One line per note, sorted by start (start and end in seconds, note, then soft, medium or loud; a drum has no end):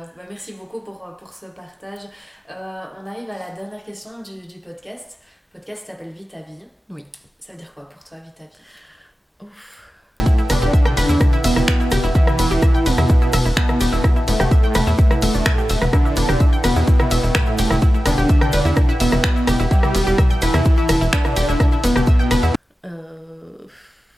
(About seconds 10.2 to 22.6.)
10.20 10.41 A2 loud
10.20 10.41 A3 loud
10.20 22.56 E4 medium
10.20 22.56 B4 medium
10.20 22.56 F#5 medium
10.20 12.14 G5 medium
10.26 10.34 E4 loud
10.26 10.34 E5 medium
10.26 kick loud
10.26 ride medium
10.26 shaker medium
10.38 10.41 E4 medium
10.38 10.41 E5 medium
10.38 shaker soft
10.50 10.58 E1 medium
10.50 11.35 D3 loud
10.50 10.55 B3 medium
10.50 11.35 D4 loud
10.50 10.55 B4 medium
10.50 cross-stick medium
10.50 open hi-hat loud
10.50 mid tom medium
10.50 ride medium
10.50 shaker medium
10.61 10.70 E1 medium
10.61 10.67 G4 loud
10.61 10.67 G5 medium
10.61 shaker soft
10.73 10.79 E5 medium
10.73 10.79 E6 medium
10.73 kick loud
10.73 ride medium
10.73 shaker medium
10.85 10.90 G5 loud
10.85 10.90 G6 medium
10.85 cross-stick medium
10.85 mid tom loud
10.85 shaker soft
10.97 11.05 E1 loud
10.97 11.00 B4 loud
10.97 11.00 B5 medium
10.97 open hi-hat loud
10.97 ride medium
10.97 shaker medium
11.09 11.17 E2 medium
11.09 11.14 E4 loud
11.09 11.14 E5 medium
11.09 shaker soft
11.20 11.26 E4 medium
11.20 11.26 E5 medium
11.20 kick loud
11.20 cross-stick medium
11.20 mid tom medium
11.20 ride medium
11.20 shaker medium
11.32 11.40 E4 loud
11.32 11.40 E5 medium
11.32 shaker soft
11.44 11.52 E1 loud
11.44 12.06 B2 loud
11.44 12.06 B3 loud
11.44 11.52 E5 medium
11.44 11.52 E6 medium
11.44 open hi-hat loud
11.44 ride medium
11.44 shaker loud
11.56 11.64 E1 medium
11.56 11.64 E4 medium
11.56 11.64 E5 medium
11.56 cross-stick soft
11.56 mid tom medium
11.56 shaker soft
11.68 11.73 B4 loud
11.68 11.73 B5 medium
11.68 finger snap loud
11.68 kick loud
11.68 shaker medium
11.80 11.83 E4 medium
11.80 11.83 E5 medium
11.80 shaker soft
11.91 11.99 E1 medium
11.91 11.97 G4 loud
11.91 11.97 G5 medium
11.91 cross-stick medium
11.91 open hi-hat loud
11.91 mid tom medium
11.91 ride medium
11.91 shaker medium
12.04 12.11 E1 medium
12.04 12.09 E4 loud
12.04 12.09 E5 medium
12.04 shaker soft
12.15 12.86 E3 loud
12.15 12.88 E4 loud
12.15 12.23 E4 loud
12.15 12.23 E5 medium
12.15 15.92 A5 medium
12.15 kick loud
12.15 ride medium
12.15 shaker medium
12.27 12.30 E4 medium
12.27 12.30 E5 medium
12.27 cross-stick medium
12.27 mid tom medium
12.27 shaker soft
12.39 12.47 E1 loud
12.39 12.44 B3 medium
12.39 12.44 B4 medium
12.39 open hi-hat loud
12.39 ride medium
12.39 shaker loud
12.51 12.59 E1 medium
12.51 12.56 G4 loud
12.51 12.56 G5 medium
12.51 shaker soft
12.62 12.68 E5 loud
12.62 12.68 E6 medium
12.62 kick loud
12.62 cross-stick soft
12.62 mid tom medium
12.62 ride medium
12.62 shaker medium
12.74 12.79 G5 loud
12.74 12.79 G6 medium
12.74 shaker soft
12.86 12.94 E1 loud
12.86 13.48 B2 loud
12.86 13.48 B3 loud
12.86 12.89 B4 loud
12.86 12.89 B5 medium
12.86 open hi-hat medium
12.86 ride medium
12.86 shaker loud
12.97 13.06 E2 medium
12.97 13.03 E4 loud
12.97 13.03 E5 medium
12.97 cross-stick medium
12.97 mid tom medium
12.97 shaker soft
13.09 13.15 E4 medium
13.09 13.15 E5 medium
13.09 kick loud
13.09 ride medium
13.09 shaker medium
13.21 13.29 E4 loud
13.21 13.29 E5 medium
13.21 shaker soft
13.33 13.41 E1 loud
13.33 13.41 E5 medium
13.33 13.41 E6 medium
13.33 cross-stick medium
13.33 open hi-hat loud
13.33 mid tom loud
13.33 ride medium
13.33 shaker loud
13.45 13.53 E1 medium
13.45 13.53 E4 medium
13.45 13.53 E5 medium
13.45 shaker soft
13.57 14.19 B2 loud
13.57 14.19 B3 loud
13.57 13.62 B4 loud
13.57 13.62 B5 medium
13.57 finger snap loud
13.57 kick loud
13.57 ride medium
13.57 shaker medium
13.68 13.72 E4 medium
13.68 13.72 E5 medium
13.68 cross-stick medium
13.68 mid tom medium
13.68 shaker soft
13.81 13.88 E1 loud
13.81 13.86 G4 loud
13.81 13.86 G5 medium
13.81 open hi-hat loud
13.81 ride medium
13.81 shaker loud
13.93 14.00 E1 medium
13.93 13.98 E4 loud
13.93 13.98 E5 medium
13.93 shaker soft
14.04 14.12 E4 loud
14.04 14.12 E5 medium
14.04 kick loud
14.04 cross-stick medium
14.04 mid tom loud
14.04 ride soft
14.04 shaker medium
14.16 14.19 E4 medium
14.16 14.19 E5 medium
14.16 shaker soft
14.28 14.36 E1 loud
14.28 15.13 A2 loud
14.28 15.13 A3 loud
14.28 14.33 B3 medium
14.28 14.33 B4 medium
14.28 open hi-hat loud
14.28 ride medium
14.28 shaker medium
14.40 14.47 E1 medium
14.40 14.45 G4 loud
14.40 14.45 G5 medium
14.40 cross-stick medium
14.40 mid tom loud
14.40 shaker soft
14.51 14.57 E5 loud
14.51 14.57 E6 medium
14.51 kick loud
14.51 ride soft
14.51 shaker medium
14.63 14.68 G5 loud
14.63 14.68 G6 medium
14.63 shaker soft
14.74 14.83 E1 loud
14.74 14.78 B4 loud
14.74 14.78 B5 medium
14.74 cross-stick soft
14.74 open hi-hat medium
14.74 mid tom medium
14.74 ride medium
14.74 shaker loud
14.87 14.95 E2 medium
14.87 14.92 E4 loud
14.87 14.92 E5 medium
14.87 shaker soft
14.98 15.04 E4 medium
14.98 15.04 E5 medium
14.98 kick loud
14.98 ride medium
14.98 shaker medium
15.11 15.18 E4 loud
15.11 15.18 E5 medium
15.11 cross-stick medium
15.11 mid tom medium
15.11 shaker soft
15.22 15.30 E1 loud
15.22 15.84 A2 loud
15.22 15.84 A3 loud
15.22 15.30 E5 medium
15.22 15.30 E6 medium
15.22 open hi-hat loud
15.22 ride medium
15.22 shaker medium
15.34 15.42 E1 medium
15.34 15.39 D4 medium
15.34 15.39 D5 medium
15.34 shaker soft
15.45 15.51 E4 loud
15.45 15.51 E5 medium
15.45 finger snap loud
15.45 kick loud
15.45 cross-stick medium
15.45 mid tom medium
15.45 shaker medium
15.58 15.61 G4 medium
15.58 15.61 G5 medium
15.58 shaker soft
15.69 15.78 E1 medium
15.69 15.75 E5 medium
15.69 15.75 E6 medium
15.69 open hi-hat medium
15.69 ride medium
15.69 shaker medium
15.82 15.89 E1 medium
15.82 15.89 B4 medium
15.82 15.89 B5 soft
15.82 cross-stick medium
15.82 mid tom medium
15.82 shaker soft
15.93 16.55 D3 loud
15.93 16.55 D4 loud
15.93 16.01 E4 loud
15.93 16.01 E5 medium
15.93 19.70 G5 medium
15.93 kick loud
15.93 cross-stick medium
15.93 mid tom medium
15.93 ride medium
15.93 shaker medium
16.05 16.08 E4 medium
16.05 16.08 E5 medium
16.05 shaker soft
16.16 16.25 E1 loud
16.16 16.22 B3 medium
16.16 16.22 B4 medium
16.16 open hi-hat loud
16.16 ride medium
16.16 shaker medium
16.29 16.36 E1 medium
16.29 16.34 G4 loud
16.29 16.34 G5 medium
16.29 cross-stick medium
16.29 mid tom loud
16.29 shaker soft
16.40 16.46 E5 loud
16.40 16.46 E6 medium
16.40 kick loud
16.40 ride soft
16.40 shaker medium
16.53 16.58 G5 loud
16.53 16.58 G6 medium
16.53 shaker soft
16.64 16.72 E1 loud
16.64 17.35 B2 loud
16.64 17.37 B3 loud
16.64 16.67 B4 loud
16.64 16.67 B5 medium
16.64 cross-stick medium
16.64 open hi-hat medium
16.64 mid tom medium
16.64 ride medium
16.64 shaker medium
16.76 16.84 E2 medium
16.76 16.81 E4 loud
16.76 16.81 E5 medium
16.76 shaker soft
16.87 16.93 E4 medium
16.87 16.93 E5 medium
16.87 kick loud
16.87 ride medium
16.87 shaker medium
16.99 17.07 E4 loud
16.99 17.07 E5 medium
16.99 cross-stick medium
16.99 mid tom medium
16.99 shaker soft
17.11 17.19 E1 medium
17.11 17.19 E5 medium
17.11 17.19 E6 medium
17.11 open hi-hat loud
17.11 ride medium
17.11 shaker loud
17.23 17.31 E1 medium
17.23 17.31 E4 medium
17.23 17.31 E5 medium
17.23 shaker soft
17.35 17.97 A2 loud
17.35 17.97 A3 loud
17.35 17.40 B4 loud
17.35 17.40 B5 medium
17.35 finger snap loud
17.35 kick loud
17.35 cross-stick medium
17.35 mid tom medium
17.35 ride medium
17.35 shaker medium
17.46 17.50 E4 medium
17.46 17.50 E5 medium
17.46 shaker soft
17.58 17.67 E1 medium
17.58 17.64 G4 loud
17.58 17.64 G5 medium
17.58 open hi-hat loud
17.58 ride medium
17.58 shaker loud
17.70 17.78 E1 medium
17.70 17.76 E4 loud
17.70 17.76 E5 medium
17.70 cross-stick medium
17.70 mid tom medium
17.70 shaker soft
17.82 17.90 E4 loud
17.82 17.90 E5 medium
17.82 kick loud
17.82 ride medium
17.82 shaker medium
17.94 17.97 E4 medium
17.94 17.97 E5 medium
17.94 shaker soft
18.06 18.14 E1 loud
18.06 18.91 D3 loud
18.06 18.11 B3 medium
18.06 18.91 D4 loud
18.06 18.11 B4 medium
18.06 cross-stick medium
18.06 open hi-hat loud
18.06 mid tom medium
18.06 ride medium
18.06 shaker loud
18.18 18.25 E1 medium
18.18 18.23 G4 loud
18.18 18.23 G5 medium
18.18 shaker soft
18.29 18.35 E5 loud
18.29 18.35 E6 medium
18.29 kick loud
18.29 ride medium
18.29 shaker soft
18.41 18.46 G5 loud
18.41 18.46 G6 medium
18.41 cross-stick medium
18.41 mid tom loud
18.41 shaker soft
18.52 18.61 E1 loud
18.52 18.56 B4 loud
18.52 18.56 B5 medium
18.52 open hi-hat medium
18.52 ride medium
18.52 shaker medium
18.65 18.73 E2 medium
18.65 18.70 E4 loud
18.65 18.70 E5 medium
18.65 shaker soft
18.76 18.82 E4 medium
18.76 18.82 E5 medium
18.76 kick loud
18.76 cross-stick medium
18.76 mid tom loud
18.76 ride medium
18.76 shaker medium
18.89 18.96 E4 loud
18.89 18.96 E5 medium
18.89 shaker soft
19.00 19.08 E1 medium
19.00 19.62 B2 loud
19.00 19.62 B3 loud
19.00 19.08 E5 medium
19.00 19.08 E6 medium
19.00 open hi-hat loud
19.00 ride medium
19.00 shaker medium
19.12 19.20 E1 medium
19.12 19.20 E4 medium
19.12 19.20 E5 medium
19.12 cross-stick medium
19.12 mid tom loud
19.12 shaker soft
19.24 19.29 B4 loud
19.24 19.29 B5 medium
19.24 finger snap loud
19.24 kick loud
19.24 ride medium
19.24 shaker medium
19.36 19.39 E4 medium
19.36 19.39 E5 medium
19.36 shaker soft
19.47 19.56 E1 loud
19.47 19.53 G4 loud
19.47 19.53 G5 medium
19.47 cross-stick medium
19.47 open hi-hat medium
19.47 mid tom loud
19.47 ride medium
19.47 shaker medium
19.59 19.67 E1 medium
19.59 19.65 E4 loud
19.59 19.65 E5 medium
19.59 shaker soft
19.71 20.33 G3 loud
19.71 19.79 E4 loud
19.71 20.33 G4 loud
19.71 19.79 E5 medium
19.71 22.56 A5 medium
19.71 kick loud
19.71 ride medium
19.71 shaker soft
19.83 19.86 E4 medium
19.83 19.86 E5 medium
19.83 cross-stick medium
19.83 mid tom loud
19.83 shaker soft
19.95 20.03 E1 loud
19.95 20.00 B3 medium
19.95 20.00 B4 medium
19.95 open hi-hat loud
19.95 ride medium
19.95 shaker medium
20.07 20.14 E1 medium
20.07 20.12 G4 loud
20.07 20.12 G5 medium
20.07 shaker soft
20.18 20.24 E5 loud
20.18 20.24 E6 medium
20.18 kick loud
20.18 cross-stick medium
20.18 mid tom loud
20.18 ride medium
20.18 shaker medium
20.30 20.35 G5 loud
20.30 20.35 G6 medium
20.30 shaker soft
20.42 20.50 E1 loud
20.42 21.04 E3 loud
20.42 21.04 E4 loud
20.42 20.45 B4 loud
20.42 20.45 B5 medium
20.42 open hi-hat medium
20.42 ride medium
20.42 shaker medium
20.54 20.62 E2 medium
20.54 20.59 E4 medium
20.54 20.59 E5 medium
20.54 cross-stick medium
20.54 mid tom loud
20.54 shaker soft
20.65 20.71 E4 medium
20.65 20.71 E5 medium
20.65 kick loud
20.65 ride medium
20.65 shaker medium
20.77 20.85 E4 loud
20.77 20.85 E5 medium
20.77 shaker soft
20.89 20.97 E1 loud
20.89 20.97 E5 medium
20.89 20.97 E6 medium
20.89 cross-stick medium
20.89 open hi-hat loud
20.89 mid tom loud
20.89 ride medium
20.89 shaker loud
21.01 21.09 E1 medium
21.01 21.09 E4 medium
21.01 21.09 E5 medium
21.01 shaker soft
21.13 21.74 D3 loud
21.13 21.74 D4 loud
21.13 21.18 B4 loud
21.13 21.18 B5 medium
21.13 finger snap loud
21.13 kick loud
21.13 shaker medium
21.25 21.28 E4 medium
21.25 21.28 E5 medium
21.25 cross-stick medium
21.25 mid tom medium
21.25 shaker soft
21.36 21.44 E1 medium
21.36 21.42 G4 loud
21.36 21.42 G5 medium
21.36 open hi-hat medium
21.36 ride medium
21.36 shaker medium
21.49 21.56 E1 medium
21.49 21.53 E4 loud
21.49 21.53 E5 medium
21.49 shaker soft
21.60 21.68 E4 loud
21.60 21.68 E5 medium
21.60 kick loud
21.60 cross-stick medium
21.60 mid tom loud
21.60 ride medium
21.60 shaker soft
21.72 21.75 E4 medium
21.72 21.75 E5 medium
21.72 shaker soft
21.84 21.92 E1 loud
21.84 22.56 B2 loud
21.84 22.56 B3 loud
21.84 21.89 B3 medium
21.84 21.89 B4 medium
21.84 open hi-hat loud
21.84 ride medium
21.84 shaker loud
21.96 22.03 E1 medium
21.96 22.01 G4 loud
21.96 22.01 G5 medium
21.96 cross-stick medium
21.96 mid tom medium
21.96 shaker soft
22.07 22.12 E5 medium
22.07 22.13 E6 medium
22.07 kick loud
22.07 ride medium
22.07 shaker medium
22.19 22.24 G5 loud
22.19 22.24 G6 medium
22.19 shaker soft
22.31 22.39 E1 loud
22.31 22.34 B4 loud
22.31 22.34 B5 medium
22.31 cross-stick soft
22.31 open hi-hat medium
22.31 mid tom medium
22.31 ride medium
22.31 shaker medium
22.43 22.51 E2 medium
22.43 22.48 E4 loud
22.43 22.48 E5 medium
22.43 shaker soft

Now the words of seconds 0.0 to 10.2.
Bah, merci beaucoup pour, pour ce partage. on arrive à la dernière question du, du podcast. Le podcast s'appelle Vie ta vie. Oui. Ça veut dire quoi pour toi, Vie ta vie? Ouf.